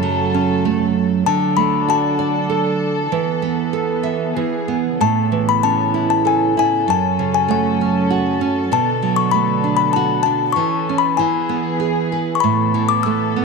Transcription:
Already playing: nylon-string guitar F#2 C#3, string section F#3 A3 A4
0.03 nylon-string guitar F#3
0.34 nylon-string guitar C#4
0.65 nylon-string guitar A3
1.26 nylon-string guitar D3, string section D4 A4, music box A5
1.57 nylon-string guitar A3, music box B5
1.88 nylon-string guitar F#4, music box A5
2.19 nylon-string guitar D5
2.50 nylon-string guitar A4
3.11 string section E3 B3, nylon-string guitar E3
3.42 nylon-string guitar B3
3.73 nylon-string guitar A4
4.03 nylon-string guitar E5
4.35 nylon-string guitar E3, string section G#4
4.68 nylon-string guitar B3
4.99 nylon-string guitar A2, string section C#3 B3 A4, music box A5
5.32 nylon-string guitar E3
5.49 music box B5
5.63 nylon-string guitar C#4, music box A5
5.94 nylon-string guitar E4
6.10 music box A5
6.25 nylon-string guitar A4, music box G#5
6.57 nylon-string guitar E4, music box G#5
6.87 nylon-string guitar F#2, string section F#3 C#4, music box A5
7.19 nylon-string guitar C#3
7.34 music box G#5
7.48 nylon-string guitar A3, music box F#5
7.81 nylon-string guitar C#4
8.10 nylon-string guitar F#4
8.41 nylon-string guitar C#4
8.72 nylon-string guitar B2, string section D3 B3, music box A5
9.02 nylon-string guitar F#3
9.16 music box C#6
9.31 nylon-string guitar A3, music box B5
9.64 nylon-string guitar D4
9.77 music box B5
9.93 nylon-string guitar F#4, music box A5
10.23 nylon-string guitar D4, music box A5
10.52 string section E3 C#4, nylon-string guitar E3, music box C#6
10.89 nylon-string guitar C#4
10.98 music box B5
11.17 nylon-string guitar E3, string section B3 G#4, music box G#5
11.49 nylon-string guitar B3
11.80 nylon-string guitar G#4
12.12 nylon-string guitar B4
12.35 music box C#6
12.40 nylon-string guitar A2, string section B3 A4, music box B5
12.74 nylon-string guitar E3
12.89 music box D6
13.03 nylon-string guitar A3, music box E6
13.36 nylon-string guitar B3

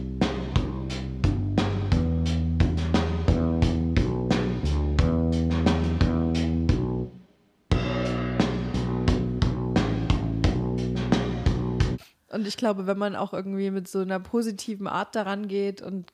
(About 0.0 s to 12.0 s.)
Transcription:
Already playing: fretless electric bass C2
0.21 snare, closed hi-hat
0.56 fretless electric bass C2, kick, closed hi-hat
0.90 closed hi-hat
1.24 fretless electric bass G1, kick, closed hi-hat
1.58 snare, closed hi-hat
1.92 fretless electric bass E2, kick, closed hi-hat
2.26 closed hi-hat
2.60 kick, closed hi-hat
2.77 snare, closed hi-hat
2.94 snare, closed hi-hat
3.28 fretless electric bass E2, kick, closed hi-hat
3.62 kick, closed hi-hat
3.97 fretless electric bass B1, kick, closed hi-hat
4.31 snare, closed hi-hat
4.63 fretless electric bass D2, closed hi-hat
4.99 fretless electric bass E2, kick, closed hi-hat
5.32 closed hi-hat
5.50 snare
5.66 snare, closed hi-hat
5.84 closed hi-hat
6.01 fretless electric bass E2, kick, closed hi-hat
6.35 closed hi-hat
6.69 fretless electric bass B1, kick, closed hi-hat
7.71 fretless electric bass B1, kick, crash
8.05 closed hi-hat
8.40 snare, closed hi-hat
8.74 fretless electric bass B1, closed hi-hat
9.08 kick, closed hi-hat
9.42 fretless electric bass B1, kick, closed hi-hat
9.76 fretless electric bass A1, snare, closed hi-hat
10.10 fretless electric bass A1, kick, closed hi-hat
10.44 fretless electric bass B1, kick, closed hi-hat
10.78 closed hi-hat
10.95 snare
11.12 snare, closed hi-hat
11.46 fretless electric bass B1, kick, closed hi-hat
11.80 kick, closed hi-hat

